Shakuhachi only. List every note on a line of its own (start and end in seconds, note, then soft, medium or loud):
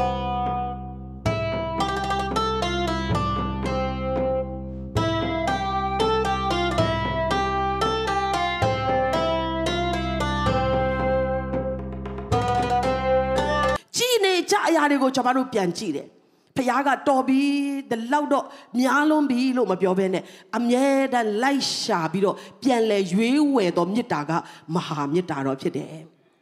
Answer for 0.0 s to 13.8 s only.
4.96 5.24 E5 medium
5.22 5.51 F5 medium
5.49 6.02 G5 medium
6.00 6.27 A5 medium
6.25 6.53 G5 medium
6.52 6.71 F5 medium
6.71 6.81 F5 medium
6.79 7.31 E5 medium
7.32 7.81 G5 medium
7.85 8.14 A5 medium
8.12 8.39 G5 medium
8.38 8.64 F5 medium
8.62 8.91 C5 medium
8.89 9.16 D5 medium
9.15 9.70 E5 medium
9.68 10.20 F5 medium
10.47 11.75 C5 medium
12.30 12.85 B4 medium
12.83 13.37 C5 medium
13.36 13.77 D5 medium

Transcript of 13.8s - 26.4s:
ကြည်နေကြအရာတွေကိုကျွန်တော်တို့ပြန်ကြည့်တယ်ဖခင်ကတော်ပြီးဒီလောက်တော့များလွန်ပြီလို့မပြောဘဲနဲ့အမြဲတမ်းလိုက်ရှာပြီးတော့ပြန်လဲရွေးဝယ်တော်မြတ်တာကမဟာမြတ်တာတော်ဖြစ်တယ်